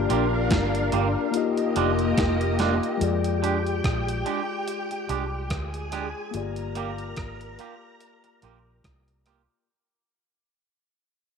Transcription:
Already playing: A#3 D4 F4 G4 A#4 D5 F5
0.09 A#1 A#3 F4 G4, closed hi-hat
0.51 G1, kick, snare, closed hi-hat
0.75 closed hi-hat
0.92 G1 A#3 F4 G4, closed hi-hat
1.31 A#3 D#4 F4 G4 D#5, closed hi-hat
1.36 G4 D#5
1.57 muted clean electric guitar stroke, closed hi-hat
1.76 F1 G3 D4 F4, closed hi-hat
1.99 closed hi-hat
2.18 F1, kick, snare, closed hi-hat
2.41 closed hi-hat
2.59 G3 D4 F4, snare, closed hi-hat
2.83 closed hi-hat
2.98 F2 G#3 F4, closed hi-hat
3.02 G4 G#4 D5 G5
3.24 closed hi-hat
3.42 G#3 D4 G4, closed hi-hat
3.67 closed hi-hat
3.84 A#1, kick, cross-stick, closed hi-hat
4.08 closed hi-hat
4.26 G#3 D4 G4, closed hi-hat
4.68 closed hi-hat
4.91 muted clean electric guitar stroke, closed hi-hat
5.09 C2 G#3 D4 G4, closed hi-hat
5.50 D2 G#4 G#5, kick, cross-stick, closed hi-hat
5.74 closed hi-hat
5.92 G#3 D4 G4, cross-stick, closed hi-hat
6.31 G1 A#3 F4 A#4 A#5, closed hi-hat
6.35 G4 D5
6.56 closed hi-hat
6.75 A#3 F4 G4, closed hi-hat
6.98 closed hi-hat
7.17 G#1, kick, cross-stick, closed hi-hat
7.41 closed hi-hat
7.59 A#3 F4 G4, closed hi-hat
8.01 closed hi-hat
8.24 muted clean electric guitar stroke, closed hi-hat
8.42 A#1 A#3 F4 G4, closed hi-hat
8.84 C2, kick, cross-stick, closed hi-hat
9.08 closed hi-hat
9.26 A#3 F4 G4, cross-stick, closed hi-hat

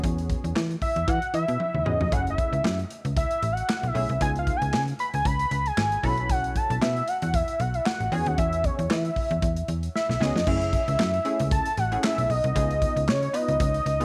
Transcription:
Already playing: B3 C#4 F#4 G#4
0.04 E2, kick, closed hi-hat
0.18 closed hi-hat
0.30 kick, closed hi-hat
0.44 E2, closed hi-hat
0.56 E3, snare, clap
0.70 closed hi-hat
0.82 E5, kick, open hi-hat
0.96 E2, closed hi-hat
1.08 E3 F#5, kick, closed hi-hat
1.22 closed hi-hat
1.34 E3 E5, closed hi-hat
1.48 B2, closed hi-hat
1.60 high tom
1.75 D#2, mid tom
1.85 E2 B3 C#4 F#4 G#4 D#5, mid tom
2.01 F2, floor tom
2.12 F#1 A3 C#4 E4 G#4 F#5, kick, closed hi-hat
2.27 E5, closed hi-hat
2.38 kick, closed hi-hat
2.53 C#2, closed hi-hat
2.64 F#2, snare, clap
2.79 closed hi-hat
2.90 closed hi-hat
3.05 C#2, closed hi-hat
3.17 E5, kick, closed hi-hat
3.31 closed hi-hat
3.43 A1, closed hi-hat
3.52 F#5
3.57 closed hi-hat
3.69 snare, clap
3.83 B1 E5, closed hi-hat
3.94 B1 A3 C#4 E4 G#4, open hi-hat
4.09 C2, closed hi-hat
4.21 C#2 B3 D#4 F4 G#4 G#5, kick, closed hi-hat
4.36 F5, closed hi-hat
4.47 kick, closed hi-hat
4.56 G#5
4.62 C#2, closed hi-hat
4.73 C#3, snare, clap
4.88 closed hi-hat
4.99 B5, closed hi-hat
5.14 C#2 G#5, closed hi-hat
5.25 C#2 B5, kick, closed hi-hat
5.39 closed hi-hat
5.51 C#2, closed hi-hat
5.66 G#5, closed hi-hat
5.77 G#1, snare, clap
5.92 closed hi-hat
6.03 B1 C#4 E4 F#4 A4 B5, kick, open hi-hat
6.17 closed hi-hat
6.29 F#5, kick, closed hi-hat
6.44 closed hi-hat
6.56 A5, kick, closed hi-hat
6.70 B1 A5, closed hi-hat
6.82 B2 E5, snare, clap
6.96 closed hi-hat
7.08 F#5, closed hi-hat
7.22 E2 F#5, closed hi-hat
7.34 E5, kick, closed hi-hat
7.48 closed hi-hat
7.60 B1 F#5, closed hi-hat
7.74 E5, closed hi-hat
7.86 F#5, snare, clap
8.00 A1, closed hi-hat
8.12 E2 B3 C#4 F#4 G#4 G#5, open hi-hat
8.26 D#2 F#5, closed hi-hat
8.38 E2 E5, kick, closed hi-hat
8.53 closed hi-hat
8.64 C#5, kick, closed hi-hat
8.79 E2, closed hi-hat
8.90 E3 E5, snare, clap
9.05 closed hi-hat
9.16 kick, open hi-hat
9.31 E2, closed hi-hat
9.42 E2, kick, closed hi-hat
9.57 closed hi-hat
9.68 E2, closed hi-hat
9.83 closed hi-hat
9.95 E5, snare
10.09 B1, snare
10.20 C#2 B3 C#4 F#4 G#4 D#5, snare
10.36 F2, snare
10.47 F#1 A3 C#4 E4 G#4 E5, kick, crash
10.61 closed hi-hat
10.73 kick, closed hi-hat
10.88 C#2, closed hi-hat
10.99 F#2, snare, clap
11.14 closed hi-hat
11.25 A3 C#4 E4 G#4, closed hi-hat
11.39 C#2, closed hi-hat
11.51 A5, kick, closed hi-hat
11.66 closed hi-hat
11.77 A1 F#5, closed hi-hat
11.92 A3 C#4 E4 G#4, closed hi-hat
12.04 E5, snare, clap
12.18 B1, closed hi-hat
12.30 B1 D#5, open hi-hat
12.44 C2, closed hi-hat
12.55 C#2 B3 D#4 F4 G#4, kick, closed hi-hat
12.71 closed hi-hat
12.82 kick, closed hi-hat
12.96 C#2, closed hi-hat
13.08 C#3 C#5, snare, clap
13.23 closed hi-hat
13.33 B3 D#4 F4 B4 D#5, closed hi-hat
13.48 C#2, closed hi-hat
13.60 C#2, kick, closed hi-hat
13.74 closed hi-hat
13.86 C#2, closed hi-hat
14.00 B3 D#4 F4 G#4, closed hi-hat

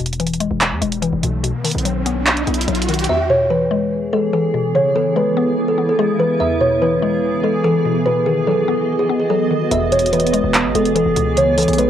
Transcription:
Already playing: E1 E2, riser
0.00 B2
0.06 closed hi-hat
0.13 closed hi-hat
0.20 E3, closed hi-hat
0.27 closed hi-hat
0.33 closed hi-hat
0.40 G#3, closed hi-hat
0.51 E1
0.61 clap, closed hi-hat
0.71 E2
0.81 E1 G#3, closed hi-hat
0.92 closed hi-hat
1.02 E3, closed hi-hat
1.13 E1
1.23 B1 B2, closed hi-hat
1.43 B2, closed hi-hat
1.64 D#3, closed hi-hat, open hi-hat
1.71 B1, closed hi-hat
1.78 closed hi-hat
1.85 F#3, closed hi-hat
2.06 B3, closed hi-hat
2.27 clap, closed hi-hat
2.37 closed hi-hat
2.47 B1 B3, closed hi-hat
2.54 closed hi-hat
2.61 closed hi-hat
2.68 B1 F#3, closed hi-hat
2.75 closed hi-hat
2.82 closed hi-hat
2.89 D#3, closed hi-hat
2.94 closed hi-hat
2.99 closed hi-hat
3.04 closed hi-hat
3.09 E2 E3 B3 G#4 E5
3.30 B2 C#5
3.50 E3 B4
3.71 G#3
4.13 G#3 A4
4.33 E3 A4
4.54 B2
4.75 C#3 E4 C#5
4.96 E3 A4
5.16 G#3 B4
5.37 B3
5.68 A4
5.78 B3
5.89 A4
5.99 G#3 G#4
6.19 E3 B4
6.40 E2 E3 G#4 E5
6.61 B2 C#5
6.82 E3 B4
7.02 G#3
7.43 G#3 A4
7.64 E3 A4
7.85 B2
8.06 B2 B3 F#4 B4 D#5
8.26 D#3 G#4
8.47 F#3 A4
8.68 B3
8.99 G#4
9.09 B3
9.20 G#4
9.30 F#3 A4
9.51 D#3
9.71 E1 E2 E3 G#4 E5, closed hi-hat
9.92 B2 C#5, closed hi-hat
9.99 closed hi-hat
10.06 closed hi-hat
10.13 E3 B4, closed hi-hat
10.20 closed hi-hat
10.27 closed hi-hat
10.33 G#3, closed hi-hat
10.44 E1
10.54 clap, closed hi-hat
10.64 G#1
10.75 E1 G#3 A4, closed hi-hat
10.85 closed hi-hat
10.95 E3 A4, closed hi-hat
11.06 E1
11.16 C#2 B2, closed hi-hat
11.37 C#3 E4 C#5, closed hi-hat
11.58 E3 A4, closed hi-hat, open hi-hat
11.63 closed hi-hat
11.68 B1, closed hi-hat
11.73 closed hi-hat
11.78 G#3 B4, closed hi-hat

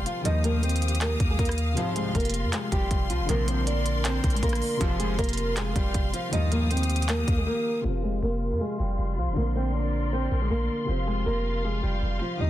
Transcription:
Already playing: C3 F3 C4 F4 F5 C6
0.06 F3 F4, closed hi-hat
0.21 A#1 D#2 G2 D#3 F3 G4 F5 D#6, closed hi-hat
0.25 G3 A#3 D#4 D#5
0.44 A#3 A#4, closed hi-hat
0.63 C4 C5, closed hi-hat
0.69 closed hi-hat
0.76 closed hi-hat
0.82 closed hi-hat
0.88 closed hi-hat
0.95 closed hi-hat
1.01 A#3 A#4, clap, closed hi-hat
1.20 D#2, kick, closed hi-hat
1.30 G#3 G#4
1.39 D#2 A#3 A#4, kick, closed hi-hat
1.45 cross-stick, closed hi-hat
1.52 closed hi-hat
1.58 closed hi-hat
1.73 C2 G#2 C3 F3 F4 C6, closed hi-hat
1.78 F3 C4
1.96 G#3 G#4, closed hi-hat
2.15 F1 A#3 A#4, kick, closed hi-hat
2.20 closed hi-hat
2.25 closed hi-hat
2.30 closed hi-hat
2.34 closed hi-hat
2.44 F2
2.53 G#3 G#4, clap, closed hi-hat
2.72 F1 G3 G4, kick, closed hi-hat
2.91 F1, kick, closed hi-hat
3.10 C2 F3 F4, closed hi-hat
3.20 F1
3.25 A#1 D2 C3 D3 F3 A#4 D5, closed hi-hat
3.29 A#3 C4 A#4
3.48 C4 C5, closed hi-hat
3.67 D4 D5, closed hi-hat
3.86 closed hi-hat
4.05 C4 C5, clap, closed hi-hat
4.24 A#1, kick, closed hi-hat
4.30 G#4, closed hi-hat
4.35 G#3, closed hi-hat
4.43 A#1 A#3 A#4, kick, closed hi-hat
4.49 cross-stick, closed hi-hat
4.55 closed hi-hat
4.62 open hi-hat
4.76 C3 F3 F4
4.81 F1 C2 G#2 F3 C4 F4 F5, kick, closed hi-hat
5.00 G#3 G#4, closed hi-hat
5.18 F1 A#3 A#4, kick, closed hi-hat
5.24 closed hi-hat
5.29 closed hi-hat
5.33 closed hi-hat
5.38 closed hi-hat
5.57 G#3 G#4, clap, closed hi-hat
5.75 F1 G3 G4, kick, closed hi-hat
5.94 F1, kick, closed hi-hat
6.14 F3 F4, closed hi-hat
6.29 A#1 D#2 G2 D#3 F3 G4 D#6, closed hi-hat
6.33 G3 A#3 D#4 D#5
6.52 A#3 A#4, closed hi-hat
6.70 C4 C5, closed hi-hat
6.77 closed hi-hat
6.83 closed hi-hat
6.90 closed hi-hat
6.96 closed hi-hat
7.02 closed hi-hat
7.09 A#3 A#4, clap, closed hi-hat
7.28 D#2, kick, closed hi-hat
7.38 G#3 G#4
7.47 A#3 A#4
7.81 F1 C3 F3 F4 F5 C6
7.86 F3 C4
8.03 G#3 G#4
8.23 F1 A#3 A#4
8.52 F2
8.61 G#3 G#4
8.80 F1 G3 G4
8.99 F1
9.17 C2 F3 F4
9.28 F1
9.33 A#1 D3 F3 A#4 D5
9.38 A#3 C4
9.56 C4 C5
9.74 D4 D5
10.13 C4 C5
10.31 A#1
10.42 G#3 G#4
10.50 A#1 A#3 A#4
10.84 C3 F3 F4
10.88 F1 F3 C4 F4 F5
11.07 G#3 G#4
11.26 F1 A#3 A#4
11.65 G#3 G#4
11.83 F1 G3 G4
12.02 F1
12.21 F3 F4
12.36 D#2 D#3 F3 G4 D#6
12.41 G3 A#3 D#4 D#5

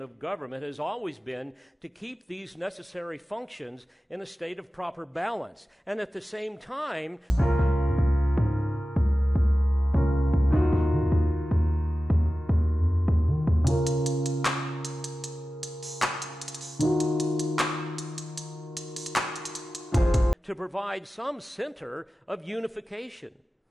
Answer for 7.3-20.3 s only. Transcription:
7.38 C#2 C#3 C#4 F4
7.42 A#4
7.59 C#2
7.89 G#2
7.98 C#2
8.38 G#2
8.96 C#2
9.36 C#2
9.94 C#2 C#3 C#4 F4 A#4
10.34 C#2
10.51 D#2 D#3 D#4 F4
10.56 F#4
10.73 D#2
10.92 D#3
11.02 D#2
11.12 D#2
11.51 D#2
12.10 D#2
12.49 D#2
12.79 F2
13.08 D#2
13.28 D#3
13.47 D#2
13.64 C#3 C#4 F4, closed hi-hat
13.69 A#4
13.87 closed hi-hat
14.06 closed hi-hat
14.26 closed hi-hat
14.45 clap, closed hi-hat
14.85 closed hi-hat
15.04 closed hi-hat
15.24 closed hi-hat
15.63 closed hi-hat
15.83 open hi-hat
16.02 clap, closed hi-hat
16.22 closed hi-hat
16.41 closed hi-hat
16.48 closed hi-hat
16.55 closed hi-hat
16.61 open hi-hat
16.79 D#3 D#4 F4, closed hi-hat
16.84 F#4
17.00 closed hi-hat
17.20 closed hi-hat
17.39 closed hi-hat
17.59 clap, closed hi-hat
17.98 closed hi-hat
18.18 closed hi-hat
18.37 closed hi-hat
18.77 closed hi-hat
18.96 closed hi-hat, open hi-hat
19.06 closed hi-hat
19.16 clap, closed hi-hat
19.36 closed hi-hat
19.45 closed hi-hat
19.55 closed hi-hat
19.75 closed hi-hat
19.92 F1 F3 F4 G#4, kick, closed hi-hat
19.97 C5
20.14 F1, kick, closed hi-hat

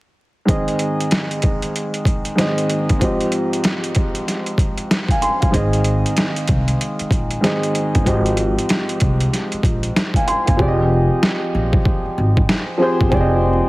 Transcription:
0.45 G#2 D#3 C4 G#4, kick, closed hi-hat
0.50 D#5
0.68 closed hi-hat
0.79 closed hi-hat
1.01 closed hi-hat
1.11 snare, closed hi-hat
1.31 closed hi-hat
1.42 kick, closed hi-hat
1.62 closed hi-hat
1.76 closed hi-hat
1.94 closed hi-hat
2.05 kick, closed hi-hat
2.25 closed hi-hat
2.35 G#2 D#3 C4 G#4, snare, closed hi-hat
2.40 D#5
2.58 closed hi-hat
2.70 closed hi-hat
2.89 kick, closed hi-hat
2.99 G#2 F3 C4 G4, kick, closed hi-hat
3.04 D#5
3.21 closed hi-hat
3.32 closed hi-hat
3.53 closed hi-hat
3.64 snare, closed hi-hat
3.84 closed hi-hat
3.95 kick, closed hi-hat
4.15 closed hi-hat
4.28 snare, closed hi-hat
4.46 closed hi-hat
4.58 kick, closed hi-hat
4.78 closed hi-hat
4.91 snare, closed hi-hat
5.09 F5 G#5, kick, closed hi-hat
5.22 G#5 C6, closed hi-hat
5.41 F5 G#5, kick, closed hi-hat
5.50 G#1 G#2 D#3 C4 G#4, kick, closed hi-hat
5.55 D#5
5.73 closed hi-hat
5.84 closed hi-hat
6.06 closed hi-hat
6.17 snare, closed hi-hat
6.36 closed hi-hat
6.48 C2, kick, closed hi-hat
6.68 closed hi-hat
6.81 closed hi-hat
6.99 muted upright bass stroke, closed hi-hat
7.11 A#1, kick, closed hi-hat
7.31 closed hi-hat
7.41 G#2 D#3 C4 G#4, snare, closed hi-hat
7.46 D#5
7.63 closed hi-hat
7.75 closed hi-hat
7.95 G1, kick, closed hi-hat
8.04 G#1 G#2 F3 C4 G4, kick, closed hi-hat
8.09 D#5
8.26 closed hi-hat
8.37 closed hi-hat
8.59 closed hi-hat
8.69 snare, closed hi-hat
8.89 closed hi-hat
9.00 C2, kick, closed hi-hat
9.20 closed hi-hat
9.33 snare, closed hi-hat
9.52 muted upright bass stroke, closed hi-hat
9.63 A#1, kick, closed hi-hat
9.83 closed hi-hat
9.96 snare, closed hi-hat
10.14 F5 G#5, kick, closed hi-hat
10.28 G#5 C6, closed hi-hat
10.46 G1 F5 G#5, kick, closed hi-hat
10.57 F1 F3 C4 G4 G#4, kick
10.62 D5
10.68 D#5
11.23 snare
11.55 A#1
11.73 kick
11.85 kick
12.06 muted upright bass stroke
12.18 G#1
12.37 kick
12.49 snare
12.78 F3 C4 G4 G#4
12.82 C5
13.01 G1, kick
13.09 F1 F3 C4 G4 G#4, kick
13.14 D5
13.20 D#5

